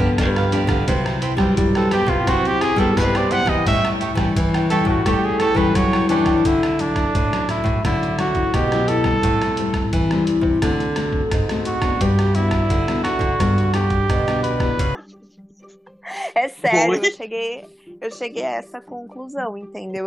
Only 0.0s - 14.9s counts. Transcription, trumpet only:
0, 0, Header, 1, 2, 480
1, 0, Start_track
1, 0, Key_signature, 2, "major"
1, 0, Tempo, 695249
1, 612, Time_signature, 4, 2, 24, 8
1, 10321, End_track
2, 0, Start_track
2, 0, Title_t, "Trumpet"
2, 0, Program_c, 0, 56
2, 1222, Note_on_c, 0, 69, 85
2, 1330, Note_on_c, 0, 67, 98
2, 1340, Note_off_c, 0, 69, 0
2, 1446, Note_on_c, 0, 65, 84
2, 1456, Note_off_c, 0, 67, 0
2, 1578, Note_on_c, 0, 66, 88
2, 1588, Note_off_c, 0, 65, 0
2, 1706, Note_on_c, 0, 67, 94
2, 1716, Note_off_c, 0, 66, 0
2, 1808, Note_on_c, 0, 68, 97
2, 1818, Note_off_c, 0, 67, 0
2, 1926, Note_on_c, 0, 69, 87
2, 1937, Note_off_c, 0, 68, 0
2, 2053, Note_on_c, 0, 71, 92
2, 2064, Note_off_c, 0, 69, 0
2, 2188, Note_on_c, 0, 74, 89
2, 2198, Note_off_c, 0, 71, 0
2, 2293, Note_on_c, 0, 78, 106
2, 2304, Note_off_c, 0, 74, 0
2, 2411, Note_on_c, 0, 75, 94
2, 2422, Note_off_c, 0, 78, 0
2, 2532, Note_off_c, 0, 75, 0
2, 2541, Note_on_c, 0, 76, 111
2, 2683, Note_off_c, 0, 76, 0
2, 3246, Note_on_c, 0, 69, 95
2, 3367, Note_on_c, 0, 66, 81
2, 3378, Note_off_c, 0, 69, 0
2, 3497, Note_on_c, 0, 67, 87
2, 3507, Note_off_c, 0, 66, 0
2, 3624, Note_on_c, 0, 68, 91
2, 3635, Note_off_c, 0, 67, 0
2, 3726, Note_on_c, 0, 69, 102
2, 3736, Note_off_c, 0, 68, 0
2, 3847, Note_on_c, 0, 71, 93
2, 3857, Note_off_c, 0, 69, 0
2, 3976, Note_on_c, 0, 73, 84
2, 3986, Note_off_c, 0, 71, 0
2, 4210, Note_off_c, 0, 73, 0
2, 4215, Note_on_c, 0, 62, 78
2, 4466, Note_on_c, 0, 64, 79
2, 4477, Note_off_c, 0, 62, 0
2, 4700, Note_on_c, 0, 62, 79
2, 4711, Note_off_c, 0, 64, 0
2, 5177, Note_off_c, 0, 62, 0
2, 5181, Note_on_c, 0, 64, 77
2, 5401, Note_off_c, 0, 64, 0
2, 5425, Note_on_c, 0, 64, 83
2, 5643, Note_off_c, 0, 64, 0
2, 5658, Note_on_c, 0, 66, 86
2, 5902, Note_on_c, 0, 67, 93
2, 5912, Note_off_c, 0, 66, 0
2, 6134, Note_on_c, 0, 69, 94
2, 6145, Note_off_c, 0, 67, 0
2, 6854, Note_off_c, 0, 69, 0
2, 8053, Note_on_c, 0, 66, 74
2, 8299, Note_on_c, 0, 67, 84
2, 8309, Note_off_c, 0, 66, 0
2, 8529, Note_on_c, 0, 64, 81
2, 8539, Note_off_c, 0, 67, 0
2, 8998, Note_off_c, 0, 64, 0
2, 9002, Note_on_c, 0, 66, 83
2, 9459, Note_off_c, 0, 66, 0
2, 9488, Note_on_c, 0, 67, 86
2, 9942, Note_off_c, 0, 67, 0
2, 9966, Note_on_c, 0, 71, 85
2, 10321, Note_off_c, 0, 71, 0
2, 10321, End_track
0, 0, End_of_file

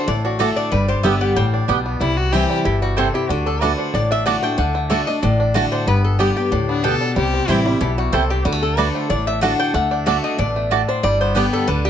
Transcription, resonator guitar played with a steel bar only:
0, 0, Header, 1, 2, 480
1, 0, Start_track
1, 0, Tempo, 322234
1, 1074, Time_signature, 4, 2, 24, 8
1, 17711, End_track
2, 0, Start_track
2, 0, Title_t, "Resonator guitar played with a steel bar"
2, 0, Program_c, 0, 25
2, 116, Note_on_c, 0, 74, 92
2, 361, Note_off_c, 0, 74, 0
2, 368, Note_on_c, 0, 66, 71
2, 587, Note_off_c, 0, 66, 0
2, 594, Note_on_c, 0, 69, 79
2, 839, Note_on_c, 0, 74, 102
2, 840, Note_off_c, 0, 69, 0
2, 1063, Note_off_c, 0, 74, 0
2, 1068, Note_on_c, 0, 71, 82
2, 1310, Note_off_c, 0, 71, 0
2, 1316, Note_on_c, 0, 72, 93
2, 1540, Note_on_c, 0, 76, 85
2, 1541, Note_off_c, 0, 72, 0
2, 1792, Note_off_c, 0, 76, 0
2, 1801, Note_on_c, 0, 78, 93
2, 2023, Note_off_c, 0, 78, 0
2, 2030, Note_on_c, 0, 79, 90
2, 2511, Note_off_c, 0, 79, 0
2, 3955, Note_on_c, 0, 67, 75
2, 4197, Note_off_c, 0, 67, 0
2, 4203, Note_on_c, 0, 66, 81
2, 4423, Note_off_c, 0, 66, 0
2, 4433, Note_on_c, 0, 69, 82
2, 4677, Note_off_c, 0, 69, 0
2, 4689, Note_on_c, 0, 67, 86
2, 4910, Note_off_c, 0, 67, 0
2, 4910, Note_on_c, 0, 66, 74
2, 5156, Note_off_c, 0, 66, 0
2, 5163, Note_on_c, 0, 69, 87
2, 5391, Note_off_c, 0, 69, 0
2, 5391, Note_on_c, 0, 71, 84
2, 5643, Note_off_c, 0, 71, 0
2, 5643, Note_on_c, 0, 72, 84
2, 5863, Note_off_c, 0, 72, 0
2, 5875, Note_on_c, 0, 74, 77
2, 6118, Note_off_c, 0, 74, 0
2, 6132, Note_on_c, 0, 76, 108
2, 6346, Note_off_c, 0, 76, 0
2, 6352, Note_on_c, 0, 78, 94
2, 6596, Note_off_c, 0, 78, 0
2, 6604, Note_on_c, 0, 79, 95
2, 6823, Note_off_c, 0, 79, 0
2, 6832, Note_on_c, 0, 78, 74
2, 7074, Note_off_c, 0, 78, 0
2, 7074, Note_on_c, 0, 79, 112
2, 7298, Note_off_c, 0, 79, 0
2, 7304, Note_on_c, 0, 76, 79
2, 7545, Note_off_c, 0, 76, 0
2, 7551, Note_on_c, 0, 75, 89
2, 7776, Note_off_c, 0, 75, 0
2, 7782, Note_on_c, 0, 74, 81
2, 8467, Note_off_c, 0, 74, 0
2, 8517, Note_on_c, 0, 72, 81
2, 8740, Note_off_c, 0, 72, 0
2, 8754, Note_on_c, 0, 71, 82
2, 8997, Note_off_c, 0, 71, 0
2, 9004, Note_on_c, 0, 69, 76
2, 9223, Note_off_c, 0, 69, 0
2, 9234, Note_on_c, 0, 67, 83
2, 9465, Note_off_c, 0, 67, 0
2, 9483, Note_on_c, 0, 67, 73
2, 10610, Note_off_c, 0, 67, 0
2, 11633, Note_on_c, 0, 67, 82
2, 11878, Note_off_c, 0, 67, 0
2, 11886, Note_on_c, 0, 66, 86
2, 12105, Note_off_c, 0, 66, 0
2, 12120, Note_on_c, 0, 69, 84
2, 12361, Note_off_c, 0, 69, 0
2, 12370, Note_on_c, 0, 67, 81
2, 12592, Note_off_c, 0, 67, 0
2, 12592, Note_on_c, 0, 66, 68
2, 12838, Note_off_c, 0, 66, 0
2, 12848, Note_on_c, 0, 69, 85
2, 13078, Note_off_c, 0, 69, 0
2, 13078, Note_on_c, 0, 71, 82
2, 13328, Note_off_c, 0, 71, 0
2, 13328, Note_on_c, 0, 72, 87
2, 13544, Note_off_c, 0, 72, 0
2, 13550, Note_on_c, 0, 74, 82
2, 13797, Note_off_c, 0, 74, 0
2, 13809, Note_on_c, 0, 76, 103
2, 14028, Note_off_c, 0, 76, 0
2, 14039, Note_on_c, 0, 78, 85
2, 14282, Note_off_c, 0, 78, 0
2, 14292, Note_on_c, 0, 79, 101
2, 14509, Note_off_c, 0, 79, 0
2, 14517, Note_on_c, 0, 78, 88
2, 14772, Note_off_c, 0, 78, 0
2, 14772, Note_on_c, 0, 79, 111
2, 14990, Note_off_c, 0, 79, 0
2, 14994, Note_on_c, 0, 76, 78
2, 15240, Note_off_c, 0, 76, 0
2, 15250, Note_on_c, 0, 75, 85
2, 15469, Note_off_c, 0, 75, 0
2, 15476, Note_on_c, 0, 74, 88
2, 16158, Note_off_c, 0, 74, 0
2, 16216, Note_on_c, 0, 72, 81
2, 16433, Note_off_c, 0, 72, 0
2, 16437, Note_on_c, 0, 74, 104
2, 16683, Note_off_c, 0, 74, 0
2, 16695, Note_on_c, 0, 72, 99
2, 16913, Note_off_c, 0, 72, 0
2, 16928, Note_on_c, 0, 71, 81
2, 17169, Note_off_c, 0, 71, 0
2, 17180, Note_on_c, 0, 69, 96
2, 17394, Note_on_c, 0, 71, 97
2, 17396, Note_off_c, 0, 69, 0
2, 17642, Note_off_c, 0, 71, 0
2, 17651, Note_on_c, 0, 67, 110
2, 17711, Note_off_c, 0, 67, 0
2, 17711, End_track
0, 0, End_of_file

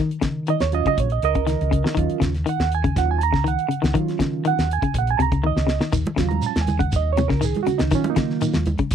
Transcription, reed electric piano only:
0, 0, Header, 1, 2, 480
1, 0, Start_track
1, 0, Key_signature, -6, "minor"
1, 0, Tempo, 496278
1, 1909, Time_signature, 4, 2, 24, 8
1, 8655, End_track
2, 0, Start_track
2, 0, Title_t, "Reed electric piano"
2, 0, Program_c, 0, 4
2, 483, Note_on_c, 0, 75, 86
2, 589, Note_on_c, 0, 73, 81
2, 592, Note_off_c, 0, 75, 0
2, 699, Note_off_c, 0, 73, 0
2, 699, Note_on_c, 0, 54, 53
2, 705, Note_on_c, 0, 61, 50
2, 707, Note_on_c, 0, 65, 62
2, 721, Note_on_c, 0, 75, 97
2, 831, Note_off_c, 0, 75, 0
2, 846, Note_on_c, 0, 75, 76
2, 948, Note_off_c, 0, 75, 0
2, 965, Note_on_c, 0, 73, 68
2, 1026, Note_off_c, 0, 54, 0
2, 1029, Note_off_c, 0, 61, 0
2, 1030, Note_off_c, 0, 65, 0
2, 1073, Note_off_c, 0, 73, 0
2, 1084, Note_on_c, 0, 75, 78
2, 1187, Note_off_c, 0, 75, 0
2, 1200, Note_on_c, 0, 70, 80
2, 1206, Note_on_c, 0, 75, 91
2, 1913, Note_on_c, 0, 54, 53
2, 1917, Note_on_c, 0, 65, 58
2, 1919, Note_on_c, 0, 61, 49
2, 2116, Note_off_c, 0, 70, 0
2, 2129, Note_off_c, 0, 75, 0
2, 2233, Note_off_c, 0, 54, 0
2, 2235, Note_off_c, 0, 65, 0
2, 2237, Note_off_c, 0, 61, 0
2, 2409, Note_on_c, 0, 78, 89
2, 2632, Note_off_c, 0, 78, 0
2, 2656, Note_on_c, 0, 80, 84
2, 2861, Note_on_c, 0, 54, 44
2, 2867, Note_on_c, 0, 61, 42
2, 2874, Note_on_c, 0, 65, 49
2, 2876, Note_off_c, 0, 80, 0
2, 2882, Note_on_c, 0, 78, 71
2, 2991, Note_off_c, 0, 78, 0
2, 3007, Note_on_c, 0, 80, 86
2, 3080, Note_off_c, 0, 54, 0
2, 3081, Note_on_c, 0, 81, 71
2, 3084, Note_off_c, 0, 61, 0
2, 3088, Note_off_c, 0, 65, 0
2, 3108, Note_off_c, 0, 80, 0
2, 3110, Note_off_c, 0, 81, 0
2, 3127, Note_on_c, 0, 82, 95
2, 3351, Note_off_c, 0, 82, 0
2, 3364, Note_on_c, 0, 78, 78
2, 3817, Note_on_c, 0, 54, 50
2, 3821, Note_off_c, 0, 78, 0
2, 3824, Note_on_c, 0, 61, 51
2, 3826, Note_on_c, 0, 65, 54
2, 4327, Note_on_c, 0, 78, 83
2, 4505, Note_off_c, 0, 54, 0
2, 4509, Note_off_c, 0, 61, 0
2, 4510, Note_off_c, 0, 65, 0
2, 4550, Note_off_c, 0, 78, 0
2, 4575, Note_on_c, 0, 80, 82
2, 4794, Note_off_c, 0, 80, 0
2, 4821, Note_on_c, 0, 78, 75
2, 4920, Note_off_c, 0, 78, 0
2, 4937, Note_on_c, 0, 80, 82
2, 5003, Note_on_c, 0, 81, 60
2, 5032, Note_off_c, 0, 81, 0
2, 5033, Note_off_c, 0, 80, 0
2, 5052, Note_on_c, 0, 82, 83
2, 5272, Note_off_c, 0, 82, 0
2, 5285, Note_on_c, 0, 75, 85
2, 5741, Note_off_c, 0, 75, 0
2, 5979, Note_on_c, 0, 54, 56
2, 5986, Note_on_c, 0, 61, 49
2, 5989, Note_on_c, 0, 65, 60
2, 6080, Note_on_c, 0, 82, 85
2, 6228, Note_off_c, 0, 82, 0
2, 6251, Note_on_c, 0, 81, 77
2, 6304, Note_off_c, 0, 54, 0
2, 6307, Note_off_c, 0, 61, 0
2, 6309, Note_off_c, 0, 65, 0
2, 6393, Note_off_c, 0, 81, 0
2, 6397, Note_on_c, 0, 80, 73
2, 6546, Note_off_c, 0, 80, 0
2, 6570, Note_on_c, 0, 78, 85
2, 6713, Note_off_c, 0, 78, 0
2, 6732, Note_on_c, 0, 75, 79
2, 6874, Note_off_c, 0, 75, 0
2, 6892, Note_on_c, 0, 73, 82
2, 7033, Note_off_c, 0, 73, 0
2, 7043, Note_on_c, 0, 70, 79
2, 7189, Note_off_c, 0, 70, 0
2, 7199, Note_on_c, 0, 68, 77
2, 7347, Note_off_c, 0, 68, 0
2, 7377, Note_on_c, 0, 66, 75
2, 7516, Note_off_c, 0, 66, 0
2, 7526, Note_on_c, 0, 63, 78
2, 7665, Note_on_c, 0, 54, 49
2, 7670, Note_off_c, 0, 63, 0
2, 7670, Note_on_c, 0, 61, 47
2, 7675, Note_on_c, 0, 65, 58
2, 7689, Note_off_c, 0, 61, 0
2, 7690, Note_on_c, 0, 61, 78
2, 7831, Note_on_c, 0, 58, 76
2, 7832, Note_off_c, 0, 61, 0
2, 7832, Note_on_c, 0, 63, 89
2, 8274, Note_off_c, 0, 58, 0
2, 8294, Note_off_c, 0, 63, 0
2, 8348, Note_off_c, 0, 54, 0
2, 8354, Note_off_c, 0, 65, 0
2, 8655, End_track
0, 0, End_of_file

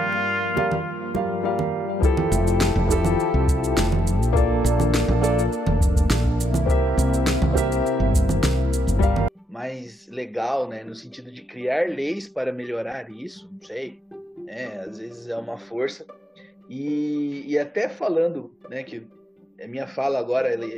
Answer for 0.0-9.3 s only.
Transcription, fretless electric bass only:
0, 0, Header, 1, 2, 480
1, 0, Start_track
1, 0, Key_signature, -1, "major"
1, 0, Tempo, 582524
1, 1668, Time_signature, 4, 2, 24, 8
1, 7649, End_track
2, 0, Start_track
2, 0, Title_t, "Fretless electric bass"
2, 0, Program_c, 0, 35
2, 1908, Note_on_c, 0, 29, 97
2, 2233, Note_off_c, 0, 29, 0
2, 2270, Note_on_c, 0, 29, 102
2, 2591, Note_off_c, 0, 29, 0
2, 2752, Note_on_c, 0, 36, 91
2, 3071, Note_off_c, 0, 36, 0
2, 3106, Note_on_c, 0, 29, 95
2, 3469, Note_off_c, 0, 29, 0
2, 3469, Note_on_c, 0, 34, 86
2, 3790, Note_off_c, 0, 34, 0
2, 3827, Note_on_c, 0, 34, 99
2, 4152, Note_off_c, 0, 34, 0
2, 4188, Note_on_c, 0, 34, 106
2, 4510, Note_off_c, 0, 34, 0
2, 4671, Note_on_c, 0, 29, 92
2, 4991, Note_off_c, 0, 29, 0
2, 5028, Note_on_c, 0, 34, 91
2, 5393, Note_off_c, 0, 34, 0
2, 5393, Note_on_c, 0, 36, 87
2, 5712, Note_off_c, 0, 36, 0
2, 5747, Note_on_c, 0, 36, 97
2, 6072, Note_off_c, 0, 36, 0
2, 6111, Note_on_c, 0, 36, 103
2, 6431, Note_off_c, 0, 36, 0
2, 6591, Note_on_c, 0, 31, 94
2, 6911, Note_off_c, 0, 31, 0
2, 6949, Note_on_c, 0, 36, 89
2, 7310, Note_on_c, 0, 31, 87
2, 7322, Note_off_c, 0, 36, 0
2, 7630, Note_off_c, 0, 31, 0
2, 7649, End_track
0, 0, End_of_file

